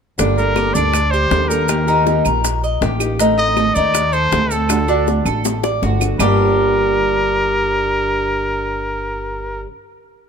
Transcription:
0.18 upright bass G1, nylon-string guitar D3 G3 A#3 D4 A4, cuban tres D4, high bongo, maracas
0.37 nylon-string guitar G3 A#3 D4 A4, trumpet A#4, maracas
0.56 nylon-string guitar G3 A#3 D4 A4, cuban tres G4, high bongo, claves, maracas
0.74 upright bass D2, cuban tres D4, trumpet D5, maracas
0.94 muted nylon-string guitar stroke, high bongo, claves, maracas
1.11 cuban tres G4, trumpet C5, maracas
1.31 upright bass D#2, nylon-string guitar G3 A#3 D4 A4, high bongo, low bongo, maracas
1.49 nylon-string guitar G3 A#3 D4 A4, trumpet A#4, cuban tres A#4, maracas
1.68 nylon-string guitar D#3 A#3 D#4 G4, high bongo, claves, maracas
1.87 nylon-string guitar A#3 D#4 G4, cuban tres D#4, high bongo, maracas
2.05 nylon-string guitar D#3 A#3 D#4 G4, high bongo, maracas
2.25 upright bass A#1, cuban tres A#4, high bongo, claves, maracas
2.44 muted nylon-string guitar stroke, high bongo, maracas
2.64 cuban tres D#5, maracas
2.81 upright bass A1, nylon-string guitar D#3 A#3 D#4 G4, cuban tres G4, high bongo, low bongo, maracas
3.00 nylon-string guitar A#3 D#4 G4, high bongo, claves, maracas
3.19 nylon-string guitar D#3 A3 C4, cuban tres D#4, high bongo, maracas
3.37 nylon-string guitar A3 C4, trumpet D#5, maracas
3.56 nylon-string guitar D#3 A3 C4, cuban tres A4, high bongo, claves, maracas
3.75 upright bass D#2, cuban tres D#4, trumpet D5, maracas
3.94 muted nylon-string guitar stroke, high bongo, claves, maracas
4.13 cuban tres A4, trumpet C5, maracas
4.32 upright bass D2, nylon-string guitar D#3 A3 C4, high bongo, low bongo, maracas
4.51 nylon-string guitar A3 C4, cuban tres A4, trumpet A4, maracas
4.69 nylon-string guitar D3 A3 D4 F#4, high bongo, claves, maracas
4.88 nylon-string guitar A3 D4 F#4, cuban tres D4, high bongo, maracas
5.07 nylon-string guitar D3 A3 D4 F#4, high bongo, maracas
5.25 upright bass A1, cuban tres A4, high bongo, claves, maracas
5.45 muted nylon-string guitar stroke, high bongo, maracas
5.63 cuban tres D5, high bongo, maracas
5.82 upright bass G1, nylon-string guitar D3 A3 D4 F#4, cuban tres F#4, low bongo, maracas
6.00 nylon-string guitar A3 D4 F#4, low bongo, claves, maracas
6.19 upright bass G1, nylon-string guitar G2 D3 G3 A#3 D4, cuban tres G3 D4 G4, trumpet A#4, low bongo, claves, maracas

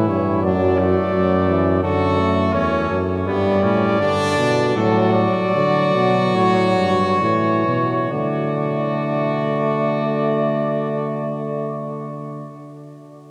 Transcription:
Already playing: euphonium E3, trumpet E4
0.08 bass trombone G2, cornet C#5
0.43 bass trombone F#2, euphonium F#3, trumpet D4, cornet D5
0.79 trumpet A3
1.13 bass trombone F#2, euphonium F#3
1.49 euphonium E3
1.83 bass trombone F#2, euphonium D3, trumpet F#4, cornet A4
2.19 euphonium A3
2.54 bass trombone E2, trumpet C#4, cornet C#5
2.90 bass trombone F#2
3.26 bass trombone G2, euphonium G3, trumpet B3, cornet D5
3.63 bass trombone A2, trumpet C#4
4.00 bass trombone G2, euphonium D3, trumpet D4
4.38 bass trombone B2
4.76 bass trombone A2, euphonium F#3, trumpet F#4, cornet A4
5.14 cornet D5
5.55 bass trombone D3, euphonium F#3
5.95 bass trombone B2
6.36 bass trombone A2, cornet C#5
6.78 bass trombone G2
7.21 bass trombone A2, euphonium E3, cornet C#5
7.67 bass trombone B2
8.11 bass trombone D3, euphonium A3, trumpet F#4, cornet D5

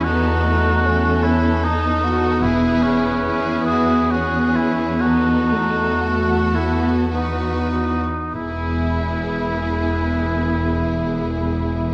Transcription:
Already playing: cello section E2
0.04 viola section B3, violin section D#4 A4, oboe F#4
0.44 viola section A3
0.84 viola section A3, violin section C#4 A4
1.23 viola section B3, oboe E4
1.64 oboe D#4, violin section D#4
2.05 violin section F#4
2.43 double bass section E1, cello section E2, oboe E4, violin section E4 G#4
2.83 oboe C#4
3.24 violin section E4 G#4
3.66 violin section F#4, oboe G#4
4.10 violin section C#4 G#4, oboe F#4
4.55 oboe E4
5.00 viola section B3, violin section D#4 A4, oboe F#4
5.51 viola section A3
6.01 viola section A3, violin section F#4
6.55 viola section B3, oboe E4
7.11 viola section B3, oboe D#4, violin section F#4 B4
8.34 double bass section E1, cello section E2, viola section B3, violin section E4 G#4, oboe E4

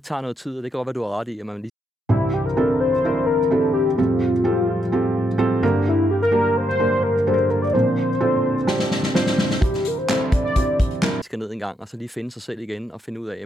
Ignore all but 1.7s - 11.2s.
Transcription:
2.09 felt piano C2 G2 C4 D4 E4 G4, tonewheel organ D3 E3 C4, soft synth lead E4
2.33 soft synth lead G4
2.45 soft synth lead A#4
2.57 felt piano C4 D4 E4 A4
2.80 soft synth lead C5
2.91 soft synth lead C5
3.05 felt piano C4 D4 E4 A#4
3.26 soft synth lead A#4
3.51 felt piano C4 D4 E4 G4, soft synth lead A4
3.73 soft synth lead G4
3.85 soft synth lead G4
3.96 felt piano F2 C3 C4 F4 G4 A4, tonewheel organ A2 F3 G3, soft synth lead F4
4.44 felt piano C4 F4 G4 A4
4.92 felt piano C4 F4 G4 A4
5.38 felt piano C4 F4 G4 A4
5.63 tonewheel organ G2 D3 A#3, felt piano G2 D3 A#3 D4 G4 A#4
5.88 soft synth lead E4
6.11 soft synth lead G4
6.23 soft synth lead A#4
6.31 felt piano A#3 D4 G4 A#4
6.57 soft synth lead C5
6.69 soft synth lead C5
6.79 felt piano A#3 D4 G4 A#4
7.03 soft synth lead A#4
7.27 felt piano A#3 D4 G4 A4, soft synth lead C5
7.34 felt piano A#4
7.50 soft synth lead A#4
7.62 soft synth lead D5
7.73 felt piano A#2 F3 C4 D4 F4 A#4, tonewheel organ C4, soft synth lead C5
8.20 felt piano C4 D4 F4 A4
8.67 felt piano C4 D4 F4 G4, snare
8.79 snare
8.91 snare
9.03 snare
9.14 felt piano C4 D4 F4 C5, snare
9.27 snare
9.38 snare
9.51 snare
9.61 felt piano C3 G3 C4 D4 E4 G4, tonewheel organ E3, soft synth lead G4, kick, closed hi-hat
9.74 snare, closed hi-hat
9.85 soft synth lead A#4, closed hi-hat
9.98 soft synth lead C5
10.09 felt piano C4 D4 E4 A4, snare, clap, closed hi-hat
10.32 soft synth lead D5, kick, closed hi-hat
10.45 soft synth lead D5
10.56 felt piano C4 D4 E4 G4, kick, closed hi-hat
10.79 kick, closed hi-hat
10.91 closed hi-hat
11.02 felt piano C4 D4 E4 A#4, snare, clap, closed hi-hat

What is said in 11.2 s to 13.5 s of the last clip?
skal ned en gang, og så lige finde sig selv igen, og finde ud af,